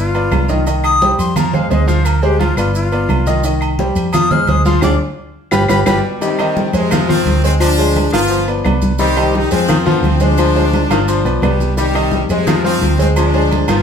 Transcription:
Already playing: G1 F4
0.14 B3 B4 D5, high conga, low agogo, maracas
0.31 C2, high conga, low timbale, low agogo, claves, maracas
0.49 D#3 D#4 D#5, high conga, maracas
0.67 D#3 D#4 D#5, low agogo, maracas
0.84 D#6, high conga, low agogo, claves, maracas
1.02 G3 G4 C5, high conga, maracas
1.18 F2 C6, high conga, low agogo, maracas
1.36 F3 F4 F5 A#5, high conga, low conga, low agogo, claves, maracas
1.53 G#3 G#4 C5 F5, high conga, low conga, maracas
1.70 D2 G#3 G#4 C5 D#5, high conga, low timbale, low agogo, maracas
1.87 F3 F4 C5 F5, high conga, maracas
2.05 A#4, high conga, low agogo, claves, maracas
2.23 G#3 G4 G#4 C5, high conga, maracas
2.39 F3 F4 F5, high conga, low agogo, maracas
2.57 G1 B3 F4 B4 D5, high conga, low agogo, claves, maracas
2.75 F4, high conga, maracas
2.92 B3 B4 D5, high conga, low agogo, maracas
3.09 C2, high conga, low agogo, claves, maracas
3.26 D#3 D#4 D#5, high conga, maracas
3.44 D#3 D#4 D#5, high conga, low agogo, maracas
3.61 high conga, low agogo, claves, maracas
3.79 G3 G4 C5, high conga, maracas
3.96 F2, high conga, low agogo, maracas
4.13 F3 F4 F5 D#6, high conga, low conga, low agogo, claves, maracas
4.31 G#3 G#4 C5 F6, high conga, low conga, maracas
4.47 D2 G#3 G#4 C5 D#6, high conga, low agogo, maracas
4.65 F3 F4 F5 C6, high conga, maracas
4.81 D2 D4 F4 G#4 D6, high conga, high timbale, claves, maracas
5.51 G1 F4 G4 B4 B5, high conga, high timbale, claves, maracas
5.68 G1 F4 G4 B4 B5, high conga, high timbale, claves, maracas
5.86 G1 B2 G3 F4 G4 B4 B5, high conga, high timbale, claves, maracas
6.21 C3 D#3 G3 D#4 D#5, high conga, low agogo, maracas
6.39 D#3 D#4 D#5, high conga, low agogo, claves, maracas
6.56 high conga, maracas
6.73 F2 C3 G#3 G#4 C5, high conga, low agogo, maracas
6.91 D#3 F3 F4 F5, high conga, low conga, low agogo, claves, maracas
7.08 D#3 F3 C4 F4 F5, high conga, low conga, maracas
7.26 D2, high conga, low agogo, maracas
7.43 D#3 G#3 C4 G#4 C5, maracas
7.60 F3 D4, high conga, low agogo, claves, maracas
7.78 G#3 G#4 C5, high conga, maracas
7.96 high conga, low agogo, maracas
8.12 G1 D#3 F3 B3 F4 F5, high conga, low agogo, claves, maracas
8.29 F3, high conga, maracas
8.48 B3 B4 D5, high conga, low agogo, maracas
8.64 C2 B3 B4 D5, high conga, low timbale, low agogo, claves, maracas
8.82 high conga, maracas
8.98 D#3 G3 C4 D#4 G4 D#5, high conga, low agogo, maracas
9.16 D#3 D#4 D#5, high conga, low agogo, claves, maracas
9.33 G3 D#4, high conga, maracas
9.51 F2 F3 G#3 C4 G#4 C5, high conga, low agogo, maracas
9.68 D#3 F3 F4 F5, high conga, low conga, low agogo, claves, maracas
9.85 D3 F3 B3 F4 F5, high conga, low conga, maracas
10.03 D2 F3 C4, high conga, low agogo, maracas
10.20 F3 G#3 D4 G#4 C5, high conga, maracas
10.38 F3, high conga, low agogo, claves, maracas
10.55 G#3 G#4 C5, high conga, maracas
10.73 high conga, low agogo, maracas
10.90 G1 D#3 F3 F4 F5, high conga, low agogo, claves, maracas
11.08 F3, high conga, maracas
11.24 B1 B3 B4 D5, high conga, low agogo, maracas
11.41 C2 B2 G3 B3 B4 D5, high conga, low timbale, low agogo, claves, maracas
11.60 high conga, maracas
11.75 C3 D#3 G3 D#4 D#5, high conga, low agogo, maracas
11.94 D#3 D#4 D#5, high conga, low agogo, claves, maracas
12.11 high conga, maracas
12.29 F2 C3 G#3 G#4 C5, high conga, low agogo, maracas
12.47 D#3 F3 F4 F5, high conga, low conga, low agogo, claves, maracas
12.63 D#3 F3 C4 F4 F5, high conga, maracas
12.81 D2, high conga, low agogo, maracas
12.99 D#3 G#3 C4 G#4 C5, high conga, maracas
13.16 F3 D4, high conga, low agogo, claves, maracas
13.33 G#3 G#4 C5, maracas
13.51 high conga, low agogo, maracas
13.68 G1 D#3 F3 B3 F4 F5, high conga, low agogo, claves, maracas

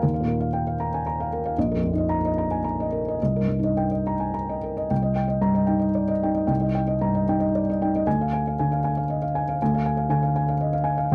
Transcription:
Already playing: F5
0.02 D#2 A#4
0.14 F5
0.20 A#2
0.27 A#4
0.40 F5
0.53 G5
0.67 F5
0.80 A#5
0.94 G#5
1.06 A#5
1.20 F5
1.33 A#4
1.45 F5
1.58 A#1 D#5
1.71 F2 A#4
1.84 F2
1.93 D#4
1.98 D#5
2.09 A#5
2.25 D#5
2.38 A#5
2.51 G#5
2.64 A#5
2.80 D#5
2.92 A#4
3.08 D#5
3.22 C2 D#5
3.36 A#4
3.40 G2
3.48 G2
3.59 D#4
3.64 D#5
3.77 G5
3.91 D#5
4.07 A#5
4.20 G#5
4.34 A#5
4.49 D#5
4.63 A#4
4.77 D#5
4.90 C2 G5
5.02 D#5
5.16 G5
5.28 D#5
5.41 G2 A#5
5.54 D#5
5.67 D#4 G5
5.79 D#5
5.95 D5
6.08 D#5
6.23 D#4 G5
6.35 D#5
6.47 C2 G5
6.61 D#5
6.75 G5
6.87 D#5
7.01 G2 A#5
7.15 D#5
7.28 D#4 G5
7.40 D#5
7.55 D5
7.70 D#5
7.82 D#4 G5
7.96 D#5
8.07 D2 G#5
8.21 F5
8.33 G#5
8.47 F5
8.59 D3 G#5
8.72 F5
8.84 G#5
8.97 F5
9.10 D#5
9.22 F5
9.35 G#5
9.49 F5
9.62 D2 G#5
9.74 F5
9.86 G#5
9.97 F5
10.09 D3 G#5
10.23 F5
10.36 G#5
10.49 F5
10.61 D#5
10.73 F5
10.84 G#5
10.98 F5
11.12 D#2

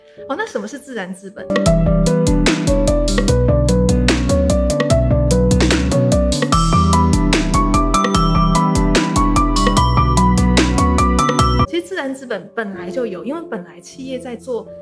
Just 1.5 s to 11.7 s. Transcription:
Already playing: G3 D4 E4 D5
1.56 cross-stick
1.66 E1 E3 E5, closed hi-hat
1.86 E1 G3 D5
2.06 B3 B4, closed hi-hat
2.27 E1 D4, closed hi-hat
2.47 E4, snare, clap, closed hi-hat
2.67 E1 D4 C#5, closed hi-hat
2.87 E1 D5, closed hi-hat
3.08 G3, open hi-hat
3.18 cross-stick
3.28 B1 B2 B4, closed hi-hat
3.48 B1 D3 D5
3.68 F#3 B4, closed hi-hat
3.89 B1 B3, closed hi-hat
4.09 C#4, snare, clap, closed hi-hat
4.29 D2 B3 C#5, closed hi-hat
4.50 B1 D5, closed hi-hat
4.70 D3 D5, closed hi-hat
4.80 cross-stick
4.90 B1 B2 E5, closed hi-hat
5.10 B1 D3 D5
5.31 F#3 B4, closed hi-hat
5.51 B1 B3, closed hi-hat
5.61 snare
5.71 C#2 C#4, snare, clap, closed hi-hat
5.92 B2 B3 C#5, closed hi-hat
6.12 B1 D5, closed hi-hat
6.32 D3, open hi-hat
6.42 cross-stick
6.52 E1 E3 D4 G4 E5 B5 D6 E6, closed hi-hat, crash
6.72 E2 G3 D6
6.93 B3 B5, closed hi-hat
7.13 E1 D4, closed hi-hat
7.33 D1 E4, snare, clap, closed hi-hat
7.54 E1 D4 C#6, closed hi-hat
7.74 E1 D6, closed hi-hat
7.94 G3 D6 E6, closed hi-hat
8.04 cross-stick
8.14 E1 E3 D6 E6, closed hi-hat
8.35 E1 G3 D6
8.55 B3 B5, closed hi-hat
8.75 E1 D4, closed hi-hat
8.96 E4, snare, clap, closed hi-hat
9.16 E1 D4 C#6, closed hi-hat
9.36 E1 D6, closed hi-hat
9.56 G3 C#6, open hi-hat
9.67 cross-stick
9.77 B1 B2 B3 F#4 B4 B5 D6, closed hi-hat
9.97 B1 D3 D6
10.17 F#3 B5, closed hi-hat
10.37 B1 B3, closed hi-hat
10.58 C#4, snare, clap, closed hi-hat
10.78 D2 B3 C#6, closed hi-hat
10.98 B1 D6, closed hi-hat
11.18 D3 D6 E6, closed hi-hat
11.29 cross-stick
11.39 B1 B2 D6 E6, closed hi-hat
11.59 B1 D3 D6

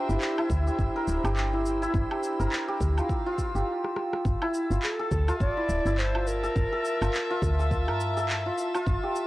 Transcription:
Already playing: D4 F4 G4 A#4 C5 E5 E6
0.09 G1 E4, cabasa
0.21 clap, cabasa
0.38 E4, low woodblock
0.50 D2, kick, cabasa
0.67 G4, cabasa
0.79 G1, kick, cabasa
0.96 A#4
1.08 D1, cabasa
1.24 G1 G4, cabasa, low woodblock
1.37 clap, cabasa
1.53 E4
1.66 cabasa
1.82 E4, cabasa
1.94 G1, kick, cabasa
2.11 G4, low woodblock
2.23 cabasa
2.40 G1 A#4, cabasa
2.52 clap, cabasa
2.68 G4
2.81 D2, kick, cabasa
2.98 F4 F5, cabasa, low woodblock
3.09 kick, cabasa
3.26 F4
3.38 kick, cabasa
3.55 G1 G4, cabasa
3.84 cross-stick
3.96 cross-stick
4.13 cross-stick
4.25 G1 A5, kick, cabasa
4.42 E4, low woodblock
4.54 cabasa
4.70 G1 F4, cabasa
4.83 A4, clap, cabasa
4.99 A4
5.11 D2, kick, cabasa
5.28 F4 E5, cabasa, low woodblock
5.40 G1 D5, kick, cabasa
5.57 E4
5.69 D1, cabasa
5.86 G1 E4, cabasa
5.98 C5, clap, cabasa
6.15 F4, low woodblock
6.27 A#4, cabasa
6.43 A4, cabasa
6.56 G1, kick, cabasa
6.73 A4
6.85 cabasa
7.01 G1 F4, cabasa, low woodblock
7.14 clap, cabasa
7.30 F4
7.42 D2, kick, cabasa
7.59 A4, cabasa
7.71 kick, cabasa
7.88 G2 A#4, low woodblock
8.00 cabasa
8.17 A4, cabasa
8.29 clap, cabasa
8.46 F4
8.58 cabasa
8.75 F4, cabasa, low woodblock
8.87 G1, kick, cabasa
9.03 G4
9.16 cabasa

